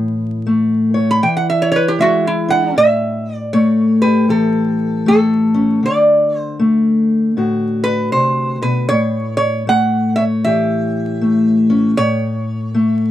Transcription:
Already playing: A2 E3
0.47 A3
0.94 C#5
1.11 B5
1.23 E3 G5
1.37 F#5
1.50 E5
1.62 C#5
1.72 C#5
1.76 B4
1.88 G4
1.99 G#3 F#4 E5
2.27 E4
2.48 D4 F#5
2.76 A2 E5
3.35 D5
3.53 A3 C#5
4.02 G4 B4
4.28 E3 G4 A4
5.06 A3 A4
5.54 C#4
5.83 D3 D5
6.38 C5
6.59 A3
7.37 A2 F#4
7.84 B4
8.12 C3 C5
8.62 B2 B4
8.89 A2 C#5
9.37 C#5
9.67 A3 F#5
10.16 C#5 E5
10.44 E3 G4 E5
11.21 A3
11.70 C#4
11.97 A2 C#5
12.74 A3

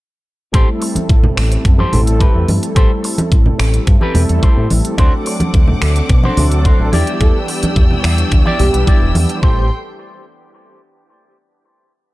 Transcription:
0.53 A1 G3 A3 C4 E4 G4 A4 C5, kick, closed hi-hat
0.80 muted clean electric guitar stroke, open hi-hat
0.95 muted clean electric guitar stroke, muted fingered electric bass stroke, closed hi-hat, high conga
1.09 A1, kick, closed hi-hat
1.23 low conga
1.36 A1, finger snap, muted clean electric guitar stroke, open hi-hat
1.50 muted clean electric guitar stroke, closed hi-hat
1.65 F#2, kick, closed hi-hat
1.78 G4 A4 C5, high conga
1.92 A1 G3 A3 C4 E4 A4, open hi-hat, low conga
2.07 closed hi-hat
2.19 G4 A4 B4, kick, closed hi-hat
2.35 E2
2.48 G2 G3 A3 C4 E4 A4, open hi-hat, high conga
2.63 closed hi-hat
2.75 A1 G3 A3 C4 E4 G4 A4 C5, kick, closed hi-hat
3.03 muted clean electric guitar stroke, open hi-hat
3.17 muted clean electric guitar stroke, muted fingered electric bass stroke, closed hi-hat, high conga
3.32 A1, kick, closed hi-hat
3.46 low conga
3.58 A1, finger snap, muted clean electric guitar stroke, open hi-hat
3.73 muted clean electric guitar stroke, closed hi-hat
3.87 G2, kick, closed hi-hat
4.01 G4 A4 B4, high conga
4.14 E2 G3 A3 C4 E4 A4, open hi-hat, low conga
4.29 E2, closed hi-hat
4.42 G4 A4 C5, kick, closed hi-hat
4.57 A2
4.70 A1 G3 A3 C4 E4 A4, open hi-hat, high conga
4.85 closed hi-hat
4.97 D2 F#3 A3 C4 D4 F#4 A4 C5 F#5 D6, kick, closed hi-hat
5.25 muted clean electric guitar stroke, open hi-hat
5.40 muted clean electric guitar stroke, muted fingered electric bass stroke, closed hi-hat, high conga
5.54 D2, kick, closed hi-hat
5.68 low conga
5.81 D2, finger snap, muted clean electric guitar stroke, open hi-hat
5.95 muted clean electric guitar stroke, closed hi-hat
6.09 B2, kick, closed hi-hat
6.23 D4 F#4 C5, high conga
6.37 D2 F#3 A3 C4 D4 A4, open hi-hat, low conga
6.52 closed hi-hat
6.64 D4 F#4 C5, kick, closed hi-hat
6.79 A1
6.92 E2 E3 G3 B3 D4 E4 G4 D5 G5 E6, open hi-hat, high conga
7.07 closed hi-hat
7.20 E2 E3 G3 B3 D4 G4 A4, kick, closed hi-hat
7.47 muted clean electric guitar stroke, open hi-hat
7.62 muted clean electric guitar stroke, muted fingered electric bass stroke, closed hi-hat, high conga
7.76 E2, kick, closed hi-hat
7.91 low conga
8.03 E2, finger snap, muted clean electric guitar stroke, open hi-hat
8.17 muted clean electric guitar stroke, closed hi-hat
8.32 D2, kick, closed hi-hat
8.45 E4 G4 D5, high conga
8.59 B1 E3 G3 B3 D4 G4, open hi-hat, low conga
8.74 B1, closed hi-hat
8.86 E4 G4 D5, kick, closed hi-hat
9.02 E1
9.15 E2 E3 G3 B3 D4 G4, open hi-hat, high conga
9.29 closed hi-hat
9.41 A1 E3 G3 A3 C4 G4 A4 C5 G5 C6, kick

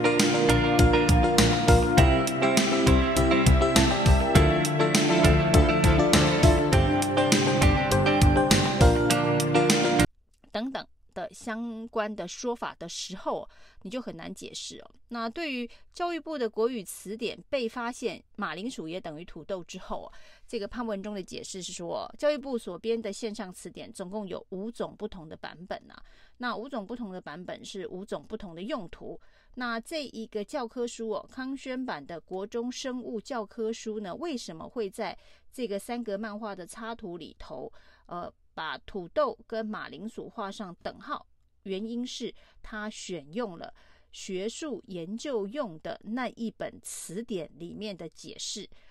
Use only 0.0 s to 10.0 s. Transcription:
Already playing: A#2 D3 A#3 D4 F4 A#4 F5
0.04 D4 F4 A#4 F5
0.19 muted clean electric guitar stroke, snare, closed hi-hat, tambourine
0.34 D4 F4 A#4 F5, muted clean electric guitar stroke
0.49 A#1 D4 F4 A#4, closed hi-hat
0.64 D4 F4 A#4
0.79 A#1 D4 F4 A#4 F5, muted clean electric guitar stroke, kick, closed hi-hat
0.93 D4 F4 A#4
1.08 A#1, muted clean electric guitar stroke, kick, closed hi-hat
1.23 D4 F4 A#4 F5, muted clean electric guitar stroke
1.38 A#1, muted clean electric guitar stroke, snare, closed hi-hat, tambourine
1.53 muted clean electric guitar stroke
1.67 A#1 D4 F4 A#4 F5, kick, open hi-hat
1.83 muted clean electric guitar stroke
1.97 C2 C3 G3 C4 E4 G4 E5, kick, closed hi-hat
2.27 muted clean electric guitar stroke, closed hi-hat
2.42 G3 C4 E4 G4 E5
2.57 muted clean electric guitar stroke, snare, closed hi-hat, tambourine
2.72 C4 E4 G4 E5, muted clean electric guitar stroke
2.87 C2 G3 C4 E4, kick, closed hi-hat
3.02 G3 C4 E4
3.16 C2 C4 E4 G4 E5, muted clean electric guitar stroke, closed hi-hat
3.31 G3 C4 E4
3.46 C2, muted clean electric guitar stroke, kick, closed hi-hat
3.61 C4 E4 G4 E5, muted clean electric guitar stroke
3.76 C2 E5 A5, muted clean electric guitar stroke, snare, closed hi-hat, tambourine
3.91 D5 G5, muted clean electric guitar stroke
4.06 C2, kick, open hi-hat
4.20 A#4 E5, muted clean electric guitar stroke
4.35 D2 D3 F3 A3 D4 E4 F4 A4 E5, kick, closed hi-hat
4.65 muted clean electric guitar stroke, closed hi-hat
4.79 F3 A3 D4 E4 F4 A4 E5
4.94 muted clean electric guitar stroke, snare, closed hi-hat, tambourine
5.09 F3 D4 E4 F4 A4 E5, muted clean electric guitar stroke
5.24 D2 F3 A3 E4, kick, closed hi-hat
5.39 F3 A3 E4
5.53 D2 F3 D4 E4 F4 A4 E5, muted clean electric guitar stroke, kick, closed hi-hat
5.69 F3 A3 E4
5.83 D2 F3 A3 E4 A4, kick, closed hi-hat
5.98 D4 F4 A4 D5, muted clean electric guitar stroke
6.13 D2 F3 E4 A4, muted clean electric guitar stroke, snare, closed hi-hat, tambourine
6.28 muted clean electric guitar stroke
6.42 F1 D4 F4 A4 E5, kick, open hi-hat
6.58 muted clean electric guitar stroke
6.72 G1 G2 C3 G3 C4 D4 G4 C5 G5, kick, closed hi-hat
7.02 muted clean electric guitar stroke, closed hi-hat
7.17 C4 D4 G4 C5 G5
7.32 muted clean electric guitar stroke, snare, closed hi-hat, tambourine
7.47 D4 G4 C5 G5, muted clean electric guitar stroke
7.62 G1 C4 D4 G4, kick, closed hi-hat
7.76 C4 D4 G4
7.91 G1 D4 G4 C5 G5, muted clean electric guitar stroke, closed hi-hat
8.06 C4 D4 G4
8.21 G1, muted clean electric guitar stroke, kick, closed hi-hat
8.36 D4 G4 C5 G5, muted clean electric guitar stroke
8.51 G1, muted clean electric guitar stroke, snare, closed hi-hat, tambourine
8.66 muted clean electric guitar stroke
8.80 A#1 A#2 D3 A#3 D4 F4 A#4 F5, kick, open hi-hat
8.96 muted clean electric guitar stroke
9.10 F3 A#3 D4, closed hi-hat
9.40 muted clean electric guitar stroke, closed hi-hat
9.54 F3 A#3 D4 F4 A#4 F5
9.70 muted clean electric guitar stroke, snare, closed hi-hat, tambourine
9.84 D4 F4 A#4 F5, muted clean electric guitar stroke
9.99 A#1 F3 A#3 D4, closed hi-hat

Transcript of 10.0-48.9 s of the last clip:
等等的相关的说法的时候，你就很难解释哦。那对于教育部的国语词典被发现马铃薯也等于土豆之后，这个潘文忠的解释是说，教育部所编的线上词典总共有五种不同的版本啊。那五种不同的版本是五种不同的用途。那这一个教科书哦，康轩版的国中生物教科书呢，为什么会在这个三格漫画的插图里头，呃？把土豆跟马铃薯画上等号，原因是他选用了学术研究用的那一本词典里面的解释，